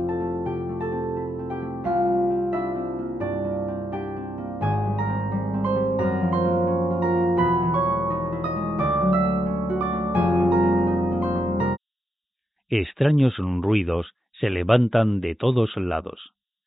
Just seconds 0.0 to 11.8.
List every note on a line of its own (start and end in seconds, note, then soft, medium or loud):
0.00 1.84 F1 soft
0.00 1.85 F2 medium
0.00 2.69 F3 soft
0.00 0.19 A3 soft
0.00 0.91 C4 soft
0.00 1.15 E4 medium
0.00 1.85 F4 medium
0.00 0.46 G4 medium
0.00 1.83 F5 medium
0.00 0.45 G5 medium
0.09 0.80 A4 medium
0.09 0.79 A5 medium
0.20 0.68 A3 soft
0.45 1.85 C3 soft
0.45 1.50 G4 medium
0.45 1.05 G5 medium
0.69 1.60 A3 soft
0.80 1.86 A4 medium
0.80 1.85 A5 medium
0.92 1.38 C4 medium
1.16 1.86 E4 soft
1.39 2.29 C4 soft
1.50 3.93 G4 medium
1.50 2.07 G5 medium
1.62 1.86 A3 soft
1.84 4.66 C2 medium
1.84 4.67 F4 medium
1.84 4.66 F5 medium
2.06 2.97 A#3 soft
2.30 2.74 C4 soft
2.52 3.20 D4 medium
2.52 4.67 E4 medium
2.52 3.71 E5 loud
2.75 3.67 C4 medium
2.99 3.43 A#3 soft
3.20 4.66 G2 medium
3.20 3.91 D4 medium
3.20 4.66 D5 medium
3.44 4.37 A#3 soft
3.68 4.15 C4 medium
3.92 4.65 D4 medium
3.92 6.02 G4 medium
3.92 6.02 G5 medium
4.16 5.08 C4 medium
4.38 4.65 A#3 medium
4.61 6.01 G#1 medium
4.61 6.02 G#2 medium
4.61 6.02 G#4 medium
4.61 6.01 G#5 loud
4.86 5.30 G3 medium
4.98 5.99 A#4 medium
4.98 5.97 A#5 medium
5.09 5.53 C4 medium
5.32 5.74 G3 medium
5.54 6.02 C4 medium
5.64 6.02 C5 medium
5.64 6.01 C6 loud
5.76 6.01 G3 medium
5.99 7.41 F#2 medium
5.99 7.03 A#4 medium
5.99 7.01 A#5 loud
6.21 7.41 F3 medium
6.32 7.41 C5 medium
6.32 7.52 C6 loud
6.45 7.13 A#3 medium
6.67 7.40 C#4 medium
6.91 7.41 F4 medium
7.02 7.41 A#4 medium
7.02 7.41 A#5 loud
7.15 7.41 A#3 medium
7.37 8.80 E1 medium
7.37 8.81 E2 medium
7.37 8.81 B4 medium
7.37 8.81 B5 loud
7.62 8.81 E3 medium
7.74 10.21 C#5 medium
7.74 8.92 C#6 loud
7.85 8.55 G#3 medium
8.10 8.82 D#4 medium
8.32 8.81 E4 medium
8.44 8.82 D#5 medium
8.44 8.81 D#6 loud
8.56 8.82 G#3 medium
8.78 10.20 D2 medium
8.78 9.81 D5 medium
8.78 9.79 D6 loud
9.01 10.20 F#3 medium
9.13 10.20 E5 medium
9.13 10.31 E6 loud
9.24 9.91 A3 medium
9.46 10.19 C#4 medium
9.70 10.19 F#4 medium
9.80 10.20 D5 medium
9.80 10.19 D6 loud
9.92 10.19 A3 medium
10.14 11.78 F1 medium
10.14 11.78 F2 medium
10.14 11.78 G#4 medium
10.14 11.78 G#5 loud
10.40 11.33 G3 medium
10.52 11.59 A#4 medium
10.52 11.59 A#5 loud
10.63 11.11 A#3 medium
10.87 11.78 D#4 medium
11.12 11.78 A#3 medium
11.22 11.78 C5 medium
11.22 11.78 C6 loud
11.35 11.78 G3 medium
11.59 11.78 C3 medium
11.59 11.78 A#4 medium
11.59 11.78 A#5 loud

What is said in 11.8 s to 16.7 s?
Extraños ruidos se levantan de todos lados.